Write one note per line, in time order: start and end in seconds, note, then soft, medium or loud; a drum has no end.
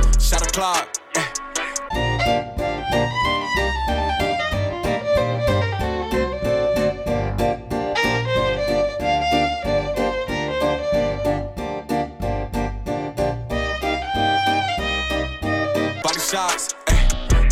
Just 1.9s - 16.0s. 1.93 2.24 A#1 medium
1.93 2.15 D3 medium
1.93 2.14 F3 medium
1.93 2.15 A#3 medium
1.93 2.15 D4 medium
1.93 2.15 G4 medium
1.93 2.15 A#5 medium
2.19 2.25 F5 loud
2.25 2.56 G1 medium
2.25 2.37 D3 medium
2.25 2.37 F3 medium
2.25 2.37 A#3 loud
2.25 2.37 D4 medium
2.25 2.37 G4 loud
2.57 2.88 A1 medium
2.57 2.78 D3 medium
2.57 2.79 F3 medium
2.57 2.79 A#3 medium
2.57 2.79 D4 medium
2.57 2.79 G4 medium
2.61 2.78 F5 medium
2.80 2.94 G5 medium
2.90 3.08 A#1 medium
2.90 3.02 D3 medium
2.90 3.02 F3 medium
2.90 3.02 A#3 medium
2.90 3.02 D4 loud
2.90 3.03 G4 medium
2.90 3.11 A#5 medium
3.10 3.26 B5 medium
3.10 muted upright bass stroke soft
3.22 3.53 D#2 medium
3.22 3.43 D#3 medium
3.22 3.44 G3 medium
3.22 3.44 A#3 medium
3.22 3.44 D4 medium
3.22 3.44 G4 medium
3.22 3.43 C6 medium
3.44 3.58 B5 loud
3.55 3.86 C2 medium
3.55 3.66 D#3 medium
3.55 3.67 G3 medium
3.55 3.67 A#3 medium
3.55 3.66 D4 medium
3.55 3.67 G4 medium
3.55 3.77 A#5 medium
3.76 3.90 A5 medium
3.87 4.18 D2 medium
3.87 4.07 D#3 medium
3.87 4.07 G3 medium
3.87 4.07 A#3 medium
3.87 4.08 D4 medium
3.87 4.08 G4 medium
3.87 4.00 G5 medium
3.98 4.11 A5 loud
4.09 4.22 G5 medium
4.19 4.50 F2 medium
4.19 4.30 D#3 medium
4.19 4.30 G3 medium
4.19 4.30 A#3 medium
4.19 4.30 D4 medium
4.19 4.31 G4 medium
4.19 4.41 F5 medium
4.39 4.55 D#5 medium
4.51 4.69 G2 medium
4.51 4.71 D#3 medium
4.51 4.71 G3 medium
4.51 4.72 A#3 medium
4.51 4.71 D4 medium
4.51 4.72 G4 medium
4.51 4.71 D5 medium
4.71 4.87 F4 medium
4.71 muted upright bass stroke soft
4.83 5.14 A2 medium
4.83 4.94 D#3 medium
4.83 4.94 G3 medium
4.83 4.94 A#3 medium
4.83 4.94 D4 medium
4.83 4.95 G4 medium
4.83 5.03 A#4 medium
5.04 5.19 D5 loud
5.15 5.46 A#2 medium
5.15 5.35 D#3 medium
5.15 5.36 G3 medium
5.15 5.36 A#3 medium
5.15 5.36 D4 medium
5.15 5.36 G4 medium
5.15 5.35 C5 medium
5.37 5.50 D5 loud
5.47 5.78 G2 medium
5.47 5.58 D#3 medium
5.47 5.58 G3 medium
5.47 5.58 A#3 loud
5.47 5.58 D4 loud
5.47 5.58 G4 loud
5.47 5.63 C5 medium
5.61 5.74 A#4 medium
5.73 5.85 G4 medium
5.79 6.10 D2 medium
5.79 5.99 D3 medium
5.79 6.00 A3 medium
5.79 6.00 C4 medium
5.79 6.00 F#4 medium
5.79 6.00 A4 medium
5.83 6.03 F#4 medium
6.02 6.15 A4 medium
6.11 6.42 C2 medium
6.11 6.22 D3 medium
6.11 6.22 A3 loud
6.11 6.22 C4 medium
6.11 6.22 F#4 medium
6.11 6.23 A4 medium
6.11 6.34 C5 medium
6.33 7.08 D5 loud
6.42 6.74 A1 medium
6.42 6.64 D3 medium
6.42 6.64 A3 medium
6.42 6.64 C4 medium
6.42 6.64 F#4 medium
6.42 6.65 A4 medium
6.74 7.05 F#1 medium
6.74 6.86 D3 medium
6.74 6.87 A3 medium
6.74 6.87 C4 loud
6.74 6.87 F#4 loud
6.74 6.87 A4 loud
7.06 7.38 G1 medium
7.06 7.27 D3 medium
7.06 7.27 F3 medium
7.06 7.28 A#3 medium
7.06 7.28 D4 medium
7.06 7.28 G4 medium
7.38 7.70 A1 medium
7.38 7.50 D3 medium
7.38 7.50 F3 medium
7.38 7.50 A#3 medium
7.38 7.50 D4 medium
7.38 7.50 G4 loud
7.70 7.89 C2 medium
7.70 7.91 D3 medium
7.70 7.91 F3 medium
7.70 7.91 A#3 medium
7.70 7.92 D4 medium
7.70 7.91 G4 medium
7.91 muted upright bass stroke soft
7.95 8.23 A#4 loud
8.03 8.35 A#1 medium
8.03 8.14 D3 medium
8.03 8.14 F3 loud
8.03 8.15 A#3 medium
8.03 8.15 D4 medium
8.03 8.15 G4 loud
8.28 8.55 C5 loud
8.35 8.87 G1 medium
8.35 8.56 D3 medium
8.35 8.56 F3 medium
8.35 8.56 A#3 medium
8.35 8.56 D4 medium
8.35 8.56 G4 medium
8.59 8.87 D5 medium
8.67 8.78 D3 medium
8.67 8.79 F3 medium
8.67 8.79 A#3 medium
8.67 8.79 D4 medium
8.67 8.79 G4 medium
8.89 8.94 D5 medium
8.99 9.51 D2 medium
8.99 9.20 D3 medium
8.99 9.20 F3 medium
8.99 9.20 A#3 medium
8.99 9.20 D4 medium
8.99 9.21 G4 medium
8.99 9.20 F5 medium
9.21 9.62 F5 loud
9.31 9.43 D3 medium
9.31 9.43 F3 medium
9.31 9.43 A#3 medium
9.31 9.43 D4 loud
9.31 9.43 G4 medium
9.64 10.15 G1 medium
9.64 9.85 D3 medium
9.64 9.85 F3 medium
9.64 9.85 A#3 medium
9.64 9.85 D4 medium
9.64 9.85 G4 medium
9.64 9.94 D5 medium
9.96 10.07 D3 medium
9.96 10.07 F3 medium
9.96 10.07 A#3 medium
9.96 10.07 D4 medium
9.96 10.08 G4 medium
9.96 10.26 C5 medium
10.28 10.79 D2 medium
10.28 10.48 D3 medium
10.28 10.48 F3 medium
10.28 10.49 A#3 medium
10.28 10.49 D4 medium
10.28 10.49 G4 medium
10.28 10.47 A#4 medium
10.50 10.79 C5 medium
10.60 10.71 D3 medium
10.60 10.72 F3 medium
10.60 10.72 A#3 medium
10.60 10.72 D4 medium
10.60 10.72 G4 medium
10.81 11.22 D5 medium
10.92 11.44 G1 medium
10.92 11.13 D3 medium
10.92 11.13 F3 medium
10.92 11.14 A#3 medium
10.92 11.14 D4 medium
10.92 11.14 G4 medium
11.24 11.36 D3 medium
11.24 11.35 F3 medium
11.24 11.36 A#3 medium
11.24 11.36 D4 medium
11.24 11.36 G4 medium
11.57 12.08 D2 medium
11.57 11.77 D3 medium
11.57 11.77 F3 medium
11.57 11.77 A#3 medium
11.57 11.78 D4 medium
11.57 11.78 G4 medium
11.89 12.00 D3 medium
11.89 12.00 F3 medium
11.89 12.00 A#3 medium
11.89 12.00 D4 medium
11.89 12.01 G4 medium
12.20 12.46 G1 medium
12.20 12.42 D3 medium
12.20 12.42 F3 medium
12.20 12.42 A#3 medium
12.20 12.42 D4 medium
12.20 12.42 G4 medium
12.52 12.80 G1 medium
12.52 12.64 D3 medium
12.52 12.64 F3 medium
12.52 12.64 A#3 medium
12.52 12.65 D4 medium
12.52 12.65 G4 medium
12.86 13.13 A1 medium
12.86 13.06 D3 medium
12.86 13.06 F3 medium
12.86 13.06 A#3 medium
12.86 13.07 D4 medium
12.86 13.07 G4 medium
13.17 13.45 A#1 medium
13.17 13.28 D3 medium
13.17 13.29 F3 medium
13.17 13.29 A#3 medium
13.17 13.29 D4 medium
13.17 13.29 G4 medium
13.50 14.01 C2 medium
13.50 13.70 C3 medium
13.50 13.70 G3 medium
13.50 13.70 A#3 medium
13.50 13.70 D#4 medium
13.50 13.70 G4 medium
13.50 13.81 D#5 medium
13.82 13.92 C3 medium
13.82 13.93 G3 medium
13.82 13.93 A#3 medium
13.82 13.93 D#4 medium
13.82 13.93 G4 medium
13.82 14.02 F5 medium
14.05 14.70 G5 loud
14.14 14.65 G2 medium
14.14 14.34 C3 medium
14.14 14.35 G3 medium
14.14 14.35 A#3 medium
14.14 14.35 D#4 medium
14.14 14.35 G4 medium
14.46 14.57 C3 medium
14.46 14.57 G3 medium
14.46 14.57 A#3 medium
14.46 14.57 D#4 medium
14.46 14.57 G4 medium
14.68 14.79 F5 medium
14.77 15.29 C2 medium
14.77 14.98 C3 medium
14.77 14.98 G3 medium
14.77 14.98 A#3 medium
14.77 14.99 D#4 medium
14.77 14.99 G4 medium
14.77 15.28 D#5 medium
15.10 15.21 C3 medium
15.10 15.21 G3 medium
15.10 15.21 A#3 medium
15.10 15.21 D#4 medium
15.10 15.21 G4 medium
15.41 15.93 G2 medium
15.41 15.62 C3 medium
15.41 15.62 G3 medium
15.41 15.63 A#3 medium
15.41 15.63 D#4 medium
15.41 15.63 G4 medium
15.46 15.66 D#5 medium
15.64 15.78 D5 medium
15.75 15.85 C3 medium
15.75 15.86 G3 medium
15.75 15.86 A#3 medium
15.75 15.86 D#4 loud
15.75 15.86 G4 loud
15.75 15.95 D#5 medium
15.98 16.02 F5 medium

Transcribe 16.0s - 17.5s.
body shots, eh.